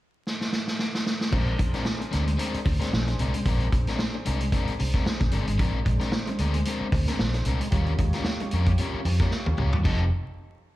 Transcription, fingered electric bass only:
1.33 A#1
1.59 A#1
2.14 D2
2.54 muted fingered electric bass stroke
2.66 D2
2.93 A#1
3.20 C2
3.46 A#1
3.72 A#1
4.27 C2
4.69 muted fingered electric bass stroke
4.80 C2
5.21 A#1
5.33 G1
5.47 G#1
5.59 A#1
5.86 A#1
6.39 D2
6.81 muted fingered electric bass stroke
6.92 D2
7.20 A#1
7.46 C2
7.72 D#2
7.98 D#2
8.53 F2
8.94 muted fingered electric bass stroke
9.05 F2
9.47 D#2
9.58 C#2
9.73 D#2
9.85 F1

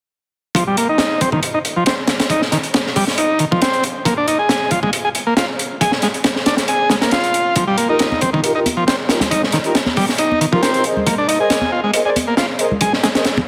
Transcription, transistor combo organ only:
0.55 F3
0.67 G3
0.77 A#3
0.89 D#4
1.21 C4
1.33 D#3
1.54 D#4
1.76 F3
1.87 C4
2.31 D#4
2.52 D#3
2.96 G3
3.18 D#4
3.40 D#3
3.51 F3
3.62 C4
4.05 A#3
4.17 D4
4.28 D#4
4.39 G#4
4.71 F4
4.83 G#3
5.05 G#4
5.27 A#3
5.37 F4
5.81 G#4
6.03 G#3
6.47 D4
6.69 G#4
6.91 G#3
7.02 A#3
7.12 F4
7.56 F3
7.67 G3
7.77 A#3
7.89 D#4
8.21 C4
8.33 D#3
8.55 D#4
8.77 F3
8.87 C4
9.31 D#4
9.53 D#3
9.97 G3
10.19 D#4
10.41 D#3
10.52 F3
10.62 C4
11.07 A#3
11.18 D4
11.28 D#4
11.40 G#4
11.72 F4
11.84 G#3
12.05 G#4
12.27 A#3
12.38 F4
12.81 G#4
13.03 G#3

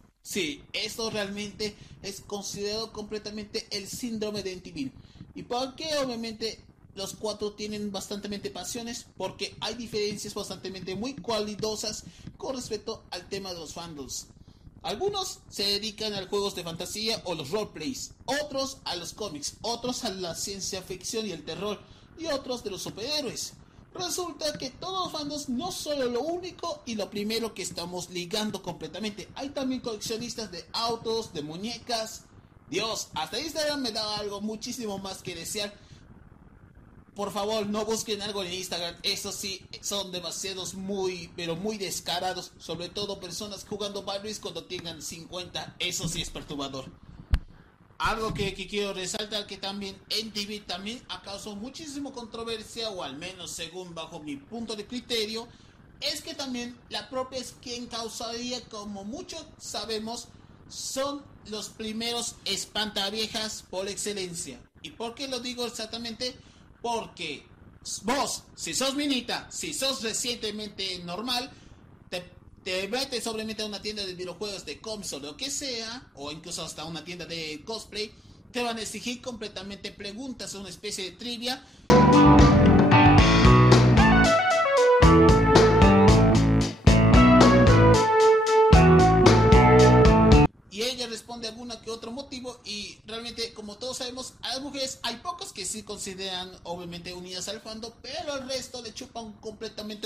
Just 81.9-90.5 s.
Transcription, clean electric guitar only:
Already playing: G2 D3 G3 B3 D4
82.12 G2 D3 G3 B3 D4
82.91 G2 D3 G3 B3 D4
83.18 A2
83.44 B2
83.97 A2
85.02 E3
85.29 A2
85.55 A2
85.82 G3
86.08 A2
86.35 A2
86.88 A2
87.13 B2
87.67 A2
88.73 E3
88.99 A2
89.25 A2
89.53 B2
90.05 A2
90.32 D3

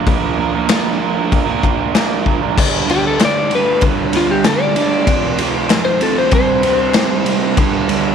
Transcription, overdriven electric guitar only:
0.04 A#2 F3 A#3 D4 F4 A#4
0.36 A#3 D4 F4 A#4
0.52 A#3 D4 F4 A#4
0.66 A#2 F3 A#3 D4 F4 A#4
0.98 A#3 D4 F4 A#4
1.15 A#3 D4 F4 A#4
1.45 A#3 D4 F4 A#4
1.61 A#3 D4 F4 A#4
1.93 A#2 F3 A#3 D4 F4 A#4
2.24 A#3 D4 F4 A#4
2.40 A#3 D4 F4 A#4
2.56 G2 D3 G3
2.87 G2 D3 G3
3.17 G2 D3 G3
3.50 G2 D3 G3
3.81 G2 D3 G3
4.13 G2 D3 G3
4.45 G2 D3 G3
4.76 G2 D3 G3
5.07 F2 C3 F3
5.38 F2 C3 F3
5.69 F2 C3 F3
6.00 F2 C3 F3
6.32 C3 G3 C4
6.63 C3 G3 C4
6.95 C3 G3 C4
7.25 C3 G3 C4
7.56 G2 D3 G3
7.88 G2 D3 G3

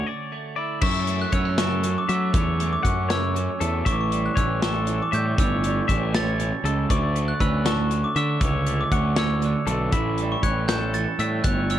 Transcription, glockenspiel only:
0.83 C#6
1.22 F#6
1.35 E6
1.59 C#6
1.98 D6
2.11 E6
2.73 D6
2.87 C#6
3.11 E6
3.87 C#6
3.92 D6
4.01 C#6
4.26 F#6
4.38 E6
4.63 C#6
5.02 D6
5.14 G6
5.40 E6
6.15 A6
6.90 C#6
7.28 F#6
7.41 E6
7.66 C#6
8.04 D6
8.17 E6
8.81 D6
8.94 C#6
9.19 E6
9.93 B5
10.32 C#6
10.43 F#6
10.68 G6
10.94 A6
11.19 E6
11.44 F#6
11.71 E6

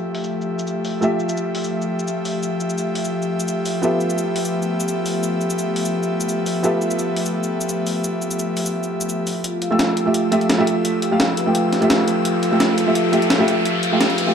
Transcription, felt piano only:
Already playing: A3 F4 G4 E5
1.01 A3 F4 G4 E5
3.82 B3 F4 G4 A4 E5
6.63 B3 F4 G4 A4 E5
9.71 A3 F4 G4 E6
10.06 A3 F4 G4 E5
10.31 A3 F4 G4 E5
10.58 A3 F4 G4 E5
11.11 A3 F4 G4 F5
11.46 A3 F4 G4 G5
11.80 A3 F4 G4 E5
12.51 A3 F4 G4 E6
12.87 A3 F4 G4 E5
13.12 A3 F4 G4 E5
13.38 A3 F4 G4 E5
13.92 A3 F4 G4 F5
14.27 A3 F4 G4 G5

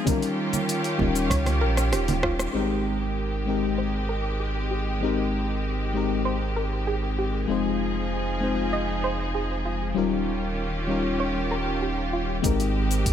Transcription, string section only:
0.07 D#3 C#4 F4 G4
2.54 G#3 C4 G4
7.49 F3 D#4 G#4
9.96 D#3 C#4 F4 G4
12.43 G#3 C4 G4

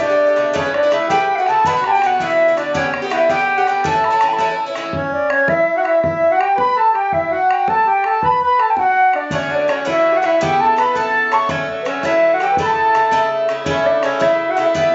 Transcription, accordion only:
0.00 D4
0.55 C#4
0.76 D4
0.92 E4
1.09 G4
1.39 F#4
1.48 A4
1.66 B4
1.81 F#4
1.86 G4
2.06 F#4
2.20 E4
2.56 D4
2.75 C#4
3.12 E4
3.29 G4
3.83 A4
4.08 A4
4.32 A4
4.95 C#4
5.30 C#4
5.47 E4
5.76 F#4
5.81 E4
6.01 E4
6.31 F#4
6.38 G4
6.56 B4
6.76 A4
6.93 G4
7.12 E4
7.30 F#4
7.68 A4
7.86 G4
8.05 A4
8.23 B4
8.43 B4
8.59 A4
8.78 F#4
9.15 D4
9.32 C#4
9.50 D4
9.68 C#4
9.87 E4
10.11 F#4 G4
10.25 E4
10.42 G4
10.62 A4
10.78 B4
10.95 A4
11.31 C#5
11.48 C#4
11.86 C#4
12.03 E4
12.34 F#4
12.41 G4
12.52 B4
12.59 A4
13.65 C#4
13.84 D4
14.02 C#4
14.20 E4
14.49 F#4
14.58 E4
14.76 E4

